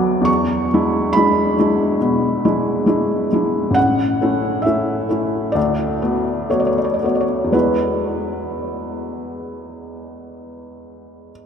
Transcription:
0.00 0.30 D2 medium
0.00 0.30 F#3 medium
0.00 0.30 B3 medium
0.00 0.30 F#4 medium
0.00 0.30 G#5 medium
0.00 0.30 A5 medium
0.00 0.29 B5 medium
0.00 0.27 D6 loud
0.21 0.67 E2 medium
0.21 1.14 C#6 medium
0.74 1.12 G#3 soft
0.74 1.12 D4 soft
0.74 1.13 E4 medium
1.13 1.54 G#3 soft
1.13 3.75 B5 loud
1.17 1.55 D4 soft
1.17 1.55 E4 soft
1.59 1.97 G#3 soft
1.59 1.97 D4 soft
1.59 1.97 E4 soft
2.01 2.43 B2 medium
2.45 2.84 G#3 soft
2.45 2.84 D4 soft
2.45 2.84 E4 medium
2.86 3.27 G#3 soft
2.86 3.27 D4 soft
2.86 3.27 E4 medium
3.33 3.73 G#3 soft
3.33 3.73 D4 soft
3.33 3.73 E4 soft
3.71 4.17 A1 medium
3.71 4.66 F#5 medium
4.21 4.62 A3 soft
4.21 4.63 C#4 soft
4.21 4.63 E4 soft
4.62 5.06 A3 soft
4.62 5.06 C#4 soft
4.62 5.54 E5 medium
4.66 5.07 E4 soft
5.09 5.51 A3 soft
5.09 5.51 C#4 soft
5.09 5.52 E4 soft
5.52 6.01 D2 medium
5.52 6.49 D5 medium
6.02 6.47 A3 soft
6.02 6.47 B3 soft
6.02 6.47 F#4 soft
6.50 6.97 A3 soft
6.50 6.97 B3 soft
6.50 6.97 F#4 soft
6.50 6.60 C#5 medium
6.60 6.68 D5 medium
6.67 6.76 C#5 medium
6.78 6.86 D5 medium
6.84 6.94 C#5 soft
6.94 7.03 D5 medium
7.03 7.50 A3 soft
7.03 7.51 B3 soft
7.03 7.51 F#4 soft
7.03 7.13 C#5 soft
7.15 7.23 D5 soft
7.21 7.53 C#5 medium
7.44 11.46 E2 soft
7.52 11.46 G#3 soft
7.52 11.46 B3 soft
7.52 11.46 E4 soft
7.52 11.30 B4 medium

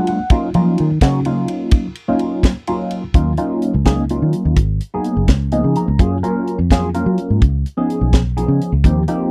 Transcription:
0.00 0.18 F#3 medium
0.00 0.18 G#3 medium
0.00 0.18 A#3 medium
0.00 0.18 D4 medium
0.00 0.18 F4 medium
0.07 0.30 F#5 medium
0.07 ride medium
0.30 0.48 F#3 medium
0.30 0.48 A#3 medium
0.30 0.48 C#4 medium
0.30 0.48 D#4 medium
0.30 0.48 F4 loud
0.30 kick loud
0.30 ride medium
0.54 0.77 F3 loud
0.54 0.89 F#3 medium
0.54 0.89 A#3 medium
0.54 0.89 C#4 medium
0.54 0.89 D#4 medium
0.54 0.89 F4 medium
0.54 ride medium
0.78 1.02 D#3 medium
0.78 ride medium
1.01 1.46 C#3 medium
1.01 1.19 F#3 medium
1.01 1.19 A#3 medium
1.01 1.19 C#4 medium
1.01 1.19 D#4 medium
1.01 1.19 F#4 loud
1.01 kick medium
1.01 snare loud
1.01 ride medium
1.25 1.86 F#3 medium
1.25 1.86 A#3 medium
1.25 1.86 C#4 medium
1.25 1.86 D#4 medium
1.25 1.86 F4 medium
1.25 ride medium
1.48 ride medium
1.71 kick loud
1.71 ride medium
1.95 ride medium
2.08 2.51 F#3 medium
2.08 2.52 A#3 medium
2.08 2.52 C#4 medium
2.08 2.52 D#4 medium
2.08 2.52 F4 loud
2.19 ride medium
2.43 kick medium
2.43 snare loud
2.43 ride medium
2.67 3.02 F#3 medium
2.67 3.02 A#3 medium
2.67 3.02 C#4 medium
2.67 3.02 D#4 medium
2.67 3.02 F4 medium
2.67 ride medium
2.91 ride medium
3.14 3.36 D#2 medium
3.14 3.32 F#3 medium
3.14 3.32 A#3 medium
3.14 3.32 C#4 medium
3.14 3.32 D#4 medium
3.14 3.32 F4 medium
3.14 kick loud
3.14 closed hi-hat medium
3.37 3.73 F#3 medium
3.37 3.73 A#3 medium
3.37 3.73 C#4 medium
3.37 3.73 D#4 medium
3.37 3.73 F4 loud
3.37 closed hi-hat medium
3.62 closed hi-hat medium
3.74 4.18 C#2 medium
3.85 4.03 F#3 medium
3.85 4.03 A#3 medium
3.85 4.03 C#4 medium
3.85 4.03 D#4 medium
3.85 4.03 G#4 loud
3.85 kick medium
3.85 snare medium
3.85 closed hi-hat medium
4.09 4.57 F#3 medium
4.09 4.57 A#3 medium
4.09 4.57 C#4 medium
4.09 4.57 D#4 medium
4.09 4.57 F4 medium
4.09 closed hi-hat medium
4.22 4.33 D#3 medium
4.33 closed hi-hat medium
4.45 4.56 D#2 medium
4.56 4.79 G#1 medium
4.56 kick medium
4.56 closed hi-hat medium
4.80 closed hi-hat medium
4.94 5.29 F#3 medium
4.94 5.29 A#3 medium
4.94 5.29 B3 medium
4.94 5.29 D#4 medium
4.94 5.29 G#4 medium
5.04 closed hi-hat medium
5.17 5.27 F#1 medium
5.28 5.61 C#2 medium
5.28 kick medium
5.28 snare medium
5.28 closed hi-hat medium
5.52 5.87 F3 medium
5.52 5.87 A#3 medium
5.52 5.87 B3 medium
5.52 5.87 D#4 medium
5.52 5.87 G#4 medium
5.52 5.74 D#5 medium
5.52 closed hi-hat medium
5.64 5.75 C#3 medium
5.75 5.98 A#5 medium
5.75 closed hi-hat medium
5.88 5.99 C#2 medium
5.99 6.21 F#2 medium
5.99 6.17 F#3 medium
5.99 6.17 A#3 medium
5.99 6.17 C#4 medium
5.99 6.17 F4 medium
5.99 6.17 G#4 medium
5.99 kick loud
5.99 closed hi-hat medium
6.23 6.58 F#3 medium
6.23 6.58 A#3 medium
6.23 6.58 C#4 medium
6.23 6.58 F4 medium
6.23 6.58 A#4 loud
6.23 closed hi-hat medium
6.47 closed hi-hat soft
6.59 7.03 F2 medium
6.71 6.88 F#3 medium
6.71 6.88 A#3 medium
6.71 6.88 C#4 medium
6.71 6.88 F4 medium
6.71 6.88 G#4 medium
6.71 kick medium
6.71 snare medium
6.71 closed hi-hat medium
6.94 7.42 F#3 medium
6.94 7.42 A#3 medium
6.94 7.42 C#4 medium
6.94 7.42 F4 medium
6.94 7.42 A#4 medium
6.94 closed hi-hat medium
7.06 7.17 F#3 medium
7.18 closed hi-hat medium
7.30 7.41 G#2 medium
7.42 7.64 C#2 medium
7.42 kick loud
7.42 closed hi-hat medium
7.66 closed hi-hat medium
7.77 8.21 F3 medium
7.77 8.21 B3 medium
7.77 8.21 C#4 medium
7.77 8.21 D#4 medium
7.77 8.21 G#4 medium
7.90 closed hi-hat medium
8.01 8.45 B1 medium
8.13 kick medium
8.13 snare medium
8.13 closed hi-hat medium
8.37 8.71 F3 medium
8.37 8.72 B3 medium
8.37 8.71 C#4 medium
8.37 8.71 D#4 medium
8.37 8.71 G#4 medium
8.37 closed hi-hat medium
8.48 8.59 C#3 medium
8.61 closed hi-hat medium
8.72 8.83 C#2 medium
8.84 9.06 D#2 medium
8.84 9.02 F3 medium
8.84 9.02 A#3 medium
8.84 9.02 C4 medium
8.84 9.02 D#4 medium
8.84 9.02 G4 medium
8.84 kick medium
8.84 closed hi-hat medium
9.08 9.30 F3 medium
9.08 9.30 A#3 medium
9.08 9.30 C4 medium
9.08 9.30 D#4 medium
9.08 9.30 G4 loud
9.08 closed hi-hat medium

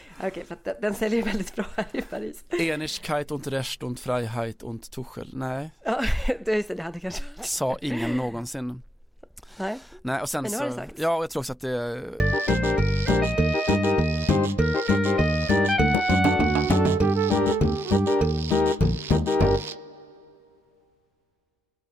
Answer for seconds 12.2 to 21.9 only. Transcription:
12.20 12.30 G1 loud
12.20 12.46 D5 medium
12.33 12.38 D4 medium
12.33 12.38 G4 medium
12.33 12.39 A#4 medium
12.47 12.72 A#1 medium
12.47 12.53 D4 medium
12.47 12.53 G4 medium
12.47 12.53 A#4 medium
12.47 12.76 C5 medium
12.47 cowbell medium
12.47 high conga medium
12.47 short guiro medium
12.63 12.79 D4 medium
12.63 12.79 G4 medium
12.63 12.79 A#4 medium
12.63 short guiro medium
12.77 13.02 G1 loud
12.77 13.08 A#4 medium
12.77 cowbell medium
12.77 high conga soft
12.77 long guiro medium
13.06 13.32 A#1 medium
13.06 13.24 D4 medium
13.06 13.24 G4 medium
13.06 13.24 A#4 medium
13.06 13.21 C5 medium
13.06 cowbell medium
13.06 high conga medium
13.06 low timbale medium
13.06 short guiro medium
13.22 14.39 D#5 loud
13.22 short guiro medium
13.38 13.51 D#2 loud
13.38 cowbell loud
13.38 high conga soft
13.38 long guiro medium
13.53 13.59 D#4 medium
13.53 13.59 G4 medium
13.53 13.59 A#4 medium
13.67 13.93 G2 medium
13.67 13.73 D#4 medium
13.67 13.73 G4 medium
13.67 13.74 A#4 loud
13.67 cowbell medium
13.67 high conga medium
13.67 short guiro medium
13.83 13.99 D#4 medium
13.83 13.99 G4 medium
13.83 14.00 A#4 medium
13.83 short guiro medium
13.98 14.22 D#2 medium
13.98 cowbell medium
13.98 high conga soft
13.98 long guiro medium
14.28 14.53 G2 medium
14.28 14.45 D#4 medium
14.28 14.45 G4 medium
14.28 14.45 C5 loud
14.28 cowbell medium
14.28 high conga medium
14.28 low conga medium
14.28 low timbale medium
14.28 short guiro medium
14.44 short guiro medium
14.58 14.71 D#2 loud
14.58 14.87 A#4 medium
14.58 cowbell loud
14.58 high conga soft
14.58 long guiro medium
14.74 14.79 D#4 medium
14.74 14.80 G4 medium
14.74 14.80 C5 medium
14.88 15.13 G2 medium
14.88 14.95 D#4 medium
14.88 14.95 G4 medium
14.88 15.17 A#4 medium
14.88 14.95 C5 medium
14.88 cowbell medium
14.88 high conga medium
14.88 short guiro medium
15.04 15.20 D#4 medium
15.04 15.21 G4 medium
15.04 15.21 C5 medium
15.04 short guiro medium
15.18 15.43 D#2 loud
15.18 15.47 D#5 loud
15.18 cowbell medium
15.18 high conga soft
15.18 long guiro medium
15.49 15.73 G2 medium
15.49 15.65 D#4 medium
15.49 15.66 G4 medium
15.49 15.66 A#4 medium
15.49 15.68 D5 medium
15.49 cowbell medium
15.49 high conga medium
15.49 short guiro medium
15.65 15.78 G5 loud
15.65 short guiro medium
15.78 15.91 D2 medium
15.78 16.80 F#5 loud
15.78 cowbell loud
15.78 high conga medium
15.78 long guiro medium
15.94 15.99 D4 medium
15.94 16.00 F#4 medium
15.94 16.00 A4 medium
15.94 high conga loud
16.08 16.34 F#2 medium
16.08 16.14 D4 medium
16.08 16.42 D4 medium
16.08 16.15 F#4 medium
16.08 16.15 C5 medium
16.08 cowbell medium
16.08 high conga medium
16.08 short guiro medium
16.24 16.40 D4 medium
16.24 16.40 F#4 medium
16.24 16.41 A4 medium
16.24 low conga medium
16.24 high timbale loud
16.24 short guiro medium
16.39 16.63 D2 loud
16.39 16.70 F#4 medium
16.39 cowbell medium
16.39 low conga medium
16.39 high timbale medium
16.39 long guiro medium
16.55 high timbale medium
16.70 16.94 F#2 medium
16.70 16.86 D4 medium
16.70 16.86 F#4 medium
16.70 16.86 A4 medium
16.70 16.99 A4 loud
16.70 cowbell medium
16.70 low conga loud
16.70 low timbale medium
16.70 short guiro medium
16.85 low conga medium
16.85 low timbale medium
16.85 short guiro medium
17.00 17.48 G2 medium
17.00 17.15 G4 loud
17.00 cowbell loud
17.00 low conga medium
17.00 long guiro medium
17.16 17.33 A4 loud
17.30 17.51 D4 medium
17.30 17.52 G4 medium
17.30 17.48 G4 medium
17.30 17.52 A#4 medium
17.30 high conga medium
17.30 short guiro medium
17.46 17.63 A4 medium
17.46 high conga medium
17.46 short guiro medium
17.61 17.73 D2 medium
17.61 17.83 G4 medium
17.61 cowbell medium
17.61 low conga medium
17.61 long guiro medium
17.85 18.40 G4 medium
17.91 18.03 G2 medium
17.91 17.96 D4 medium
17.91 17.96 G4 medium
17.91 17.96 A#4 medium
17.91 high conga medium
17.91 short guiro medium
18.06 18.21 D4 medium
18.06 18.21 G4 medium
18.06 18.21 A#4 medium
18.06 short guiro medium
18.21 18.69 D#2 medium
18.21 cowbell loud
18.21 long guiro medium
18.50 18.72 D#4 medium
18.50 18.72 G4 medium
18.50 18.72 A#4 loud
18.50 high conga medium
18.50 short guiro medium
18.66 short guiro medium
18.81 18.93 A#1 medium
18.81 cowbell medium
18.81 low conga medium
18.81 long guiro medium
19.10 19.23 D#2 loud
19.10 19.16 D#4 medium
19.10 19.16 G4 medium
19.10 19.16 A#4 loud
19.10 high conga medium
19.10 low conga medium
19.10 low timbale medium
19.10 short guiro medium
19.26 19.41 D#4 medium
19.26 19.41 G4 medium
19.26 19.41 A#4 loud
19.26 short guiro medium
19.40 19.55 G1 medium
19.40 19.56 D4 medium
19.40 19.56 G4 medium
19.40 19.55 A#4 medium
19.40 19.56 A#4 loud
19.40 low conga medium
19.40 low timbale loud
19.40 long guiro medium

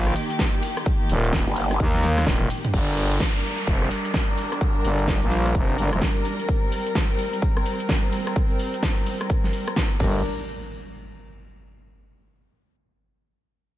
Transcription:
0.00 0.14 A#1 medium
0.00 2.70 D#3 medium
0.00 2.70 A#3 medium
0.00 2.70 G4 medium
0.07 cross-stick medium
0.07 shaker soft
0.16 open hi-hat loud
0.16 ride medium
0.16 shaker medium
0.30 closed hi-hat medium
0.30 shaker soft
0.39 kick loud
0.39 snare loud
0.39 closed hi-hat medium
0.39 ride medium
0.39 shaker soft
0.54 shaker soft
0.63 open hi-hat loud
0.63 ride medium
0.63 shaker medium
0.77 cross-stick medium
0.77 closed hi-hat medium
0.77 shaker soft
0.86 kick loud
0.86 closed hi-hat medium
0.86 ride medium
0.86 shaker soft
1.01 shaker soft
1.09 1.45 D#1 loud
1.09 open hi-hat loud
1.09 ride medium
1.09 shaker medium
1.24 closed hi-hat medium
1.24 shaker soft
1.33 kick loud
1.33 snare loud
1.33 closed hi-hat medium
1.33 ride medium
1.33 shaker medium
1.47 1.78 G1 medium
1.47 open hi-hat medium
1.47 shaker soft
1.56 open hi-hat loud
1.56 ride medium
1.56 shaker medium
1.71 cross-stick medium
1.71 closed hi-hat medium
1.71 shaker soft
1.80 2.25 D#2 medium
1.80 kick loud
1.80 closed hi-hat medium
1.80 ride medium
1.80 shaker soft
1.94 snare soft
1.94 shaker soft
2.03 open hi-hat loud
2.03 high tom medium
2.03 ride medium
2.03 shaker medium
2.18 cross-stick medium
2.18 snare medium
2.18 closed hi-hat medium
2.18 shaker soft
2.27 2.49 D#1 loud
2.27 kick loud
2.27 snare loud
2.27 closed hi-hat medium
2.27 ride medium
2.27 shaker soft
2.41 mid tom medium
2.41 shaker soft
2.50 open hi-hat loud
2.50 ride medium
2.50 shaker medium
2.65 closed hi-hat medium
2.65 mid tom medium
2.65 shaker soft
2.73 3.19 G1 loud
2.73 9.96 G3 medium
2.73 6.45 D4 medium
2.73 9.96 A#4 medium
2.73 kick loud
2.73 closed hi-hat medium
2.73 crash loud
2.73 downlifter medium
2.73 shaker soft
2.88 shaker soft
2.97 open hi-hat loud
2.97 shaker medium
3.11 closed hi-hat medium
3.11 shaker soft
3.20 kick loud
3.20 snare loud
3.20 closed hi-hat medium
3.20 shaker soft
3.35 shaker soft
3.44 open hi-hat loud
3.44 shaker medium
3.58 closed hi-hat medium
3.58 shaker soft
3.67 3.89 F1 medium
3.67 kick loud
3.67 closed hi-hat medium
3.67 shaker soft
3.82 cross-stick medium
3.82 shaker soft
3.91 open hi-hat loud
3.91 shaker medium
4.05 closed hi-hat medium
4.05 shaker soft
4.14 kick loud
4.14 snare loud
4.14 closed hi-hat medium
4.14 shaker soft
4.29 shaker soft
4.38 open hi-hat loud
4.38 shaker medium
4.52 cross-stick medium
4.52 closed hi-hat medium
4.52 shaker soft
4.61 kick loud
4.61 closed hi-hat medium
4.61 shaker soft
4.76 shaker soft
4.84 5.20 G1 loud
4.84 open hi-hat loud
4.84 shaker medium
4.99 closed hi-hat medium
4.99 shaker soft
5.08 kick loud
5.08 snare loud
5.08 closed hi-hat medium
5.08 shaker soft
5.22 5.53 A#1 loud
5.22 shaker soft
5.31 open hi-hat loud
5.31 shaker medium
5.46 cross-stick medium
5.46 closed hi-hat medium
5.46 shaker soft
5.55 5.77 F1 loud
5.55 kick loud
5.55 closed hi-hat medium
5.55 shaker soft
5.70 shaker soft
5.78 5.90 G1 medium
5.78 open hi-hat loud
5.78 shaker medium
5.93 6.00 F1 medium
5.93 cross-stick medium
5.93 closed hi-hat medium
5.93 shaker soft
6.02 kick loud
6.02 snare loud
6.02 closed hi-hat medium
6.02 shaker soft
6.16 shaker soft
6.25 open hi-hat loud
6.25 shaker medium
6.40 closed hi-hat medium
6.40 shaker soft
6.48 9.97 C4 medium
6.48 kick loud
6.48 closed hi-hat medium
6.48 shaker soft
6.63 shaker soft
6.72 open hi-hat loud
6.72 shaker medium
6.86 closed hi-hat medium
6.86 shaker soft
6.95 kick loud
6.95 snare loud
6.95 closed hi-hat medium
6.95 shaker soft
7.10 shaker soft
7.19 open hi-hat loud
7.19 shaker medium
7.33 closed hi-hat medium
7.33 shaker soft
7.42 kick loud
7.42 closed hi-hat medium
7.42 shaker soft
7.57 cross-stick medium
7.57 shaker soft
7.66 open hi-hat loud
7.66 shaker medium
7.80 closed hi-hat medium
7.80 shaker soft
7.89 kick loud
7.89 snare loud
7.89 closed hi-hat medium
7.89 shaker soft
8.04 shaker soft
8.13 open hi-hat loud
8.13 shaker medium
8.27 cross-stick medium
8.27 closed hi-hat medium
8.27 shaker soft
8.36 kick loud
8.36 closed hi-hat medium
8.36 shaker soft
8.51 shaker soft
8.59 open hi-hat loud
8.59 shaker medium
8.74 closed hi-hat medium
8.74 shaker soft
8.83 kick loud
8.83 snare loud
8.83 closed hi-hat medium
8.83 shaker soft
8.97 open hi-hat medium
8.97 shaker soft
9.06 open hi-hat loud
9.06 shaker medium
9.21 cross-stick medium
9.21 closed hi-hat medium
9.21 shaker soft
9.30 kick loud
9.30 closed hi-hat medium
9.30 shaker soft
9.44 snare soft
9.44 shaker soft
9.53 open hi-hat loud
9.53 shaker medium
9.68 cross-stick medium
9.68 closed hi-hat medium
9.68 shaker soft
9.76 kick loud
9.76 snare loud
9.76 closed hi-hat medium
9.76 shaker soft
9.91 shaker soft
10.00 10.22 G1 loud
10.00 10.22 G3 medium
10.00 10.22 D4 medium
10.00 10.22 A#4 medium
10.00 kick loud
10.00 crash medium
10.00 impact medium

